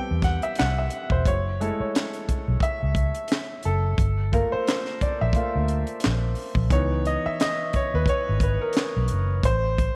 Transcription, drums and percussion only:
0.22 kick medium
0.22 snare soft
0.22 closed hi-hat medium
0.42 closed hi-hat medium
0.55 snare loud
0.55 closed hi-hat medium
0.60 clap medium
0.90 closed hi-hat medium
1.10 kick medium
1.25 kick loud
1.25 closed hi-hat medium
1.61 closed hi-hat medium
1.95 snare loud
1.95 clap medium
1.95 closed hi-hat medium
2.13 closed hi-hat soft
2.29 kick medium
2.29 closed hi-hat medium
2.60 kick medium
2.60 closed hi-hat medium
2.95 kick medium
2.95 closed hi-hat medium
3.15 closed hi-hat medium
3.28 snare loud
3.28 closed hi-hat medium
3.33 clap medium
3.63 closed hi-hat medium
3.98 kick loud
3.98 closed hi-hat medium
4.33 kick medium
4.33 closed hi-hat medium
4.67 snare loud
4.67 clap medium
4.67 closed hi-hat medium
4.85 snare soft
5.01 kick medium
5.01 closed hi-hat medium
5.33 kick medium
5.33 closed hi-hat medium
5.68 closed hi-hat medium
5.87 closed hi-hat medium
6.00 snare loud
6.00 closed hi-hat medium
6.05 clap medium
6.35 open hi-hat soft
6.55 kick medium
6.70 kick loud
6.70 closed hi-hat medium
7.05 closed hi-hat medium
7.40 snare loud
7.40 clap loud
7.40 closed hi-hat medium
7.73 kick medium
7.73 closed hi-hat medium
8.06 kick medium
8.06 closed hi-hat medium
8.40 kick medium
8.40 closed hi-hat medium
8.73 snare loud
8.73 closed hi-hat medium
8.77 clap medium
9.08 closed hi-hat medium
9.43 kick loud
9.43 closed hi-hat medium
9.78 kick medium
9.78 closed hi-hat medium

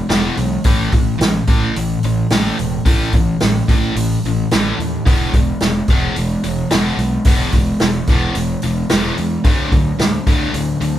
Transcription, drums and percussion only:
0.10 snare loud
0.10 open hi-hat medium
0.37 open hi-hat soft
0.64 kick medium
0.64 open hi-hat medium
0.92 kick medium
0.92 open hi-hat soft
1.21 snare loud
1.21 open hi-hat medium
1.47 kick medium
1.47 open hi-hat soft
1.76 open hi-hat medium
2.03 open hi-hat soft
2.30 snare loud
2.30 open hi-hat medium
2.59 open hi-hat soft
2.86 kick medium
2.86 open hi-hat medium
3.13 kick medium
3.13 open hi-hat soft
3.40 snare medium
3.40 open hi-hat medium
3.68 kick medium
3.68 open hi-hat medium
3.96 open hi-hat medium
4.25 open hi-hat soft
4.51 snare loud
4.51 open hi-hat medium
4.80 open hi-hat soft
5.06 kick loud
5.06 open hi-hat medium
5.34 kick medium
5.34 open hi-hat soft
5.60 snare medium
5.60 open hi-hat medium
5.88 kick medium
5.88 open hi-hat soft
6.16 open hi-hat medium
6.44 open hi-hat soft
6.71 snare loud
6.71 open hi-hat medium
6.99 open hi-hat soft
7.25 kick loud
7.25 open hi-hat medium
7.52 kick medium
7.52 open hi-hat soft
7.80 snare loud
7.80 open hi-hat medium
8.07 kick medium
8.07 open hi-hat medium
8.35 open hi-hat medium
8.62 open hi-hat medium
8.89 snare loud
8.89 open hi-hat medium
9.18 open hi-hat soft
9.44 kick loud
9.44 open hi-hat medium
9.72 kick medium
9.72 open hi-hat soft
9.99 snare medium
9.99 open hi-hat medium
10.27 kick medium
10.27 open hi-hat soft
10.54 open hi-hat medium
10.81 open hi-hat soft

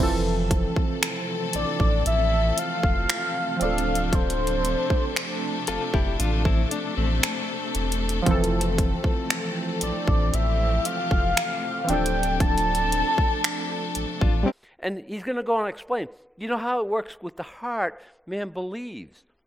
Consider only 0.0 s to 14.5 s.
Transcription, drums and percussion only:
0.51 kick medium
0.51 closed hi-hat medium
0.76 kick medium
1.03 finger snap loud
1.03 closed hi-hat medium
1.53 closed hi-hat medium
1.80 kick medium
2.06 closed hi-hat medium
2.58 closed hi-hat medium
2.83 kick medium
3.09 finger snap loud
3.09 closed hi-hat medium
3.61 closed hi-hat medium
3.78 closed hi-hat medium
3.95 closed hi-hat medium
4.13 kick loud
4.13 closed hi-hat medium
4.30 closed hi-hat medium
4.47 closed hi-hat medium
4.65 closed hi-hat medium
4.90 kick medium
5.16 finger snap loud
5.16 closed hi-hat medium
5.67 closed hi-hat medium
5.94 kick medium
6.20 closed hi-hat medium
6.45 kick loud
6.71 closed hi-hat medium
7.23 finger snap loud
7.23 closed hi-hat medium
7.75 closed hi-hat medium
7.92 closed hi-hat medium
8.09 closed hi-hat medium
8.26 kick loud
8.26 closed hi-hat medium
8.44 closed hi-hat medium
8.61 closed hi-hat medium
8.78 kick medium
8.78 closed hi-hat medium
9.04 kick medium
9.30 finger snap loud
9.30 closed hi-hat medium
9.81 closed hi-hat medium
10.08 kick medium
10.34 closed hi-hat medium
10.85 closed hi-hat medium
11.11 kick medium
11.37 finger snap loud
11.37 closed hi-hat medium
11.89 closed hi-hat medium
12.06 closed hi-hat medium
12.23 closed hi-hat medium
12.40 kick loud
12.40 closed hi-hat medium
12.58 closed hi-hat soft
12.75 closed hi-hat medium
12.92 closed hi-hat medium
13.18 kick medium
13.44 finger snap loud
13.44 closed hi-hat medium
13.95 closed hi-hat medium
14.21 kick loud

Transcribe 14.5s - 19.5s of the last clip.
And he's going to go on and explain. You know how it works with the heart? Man believes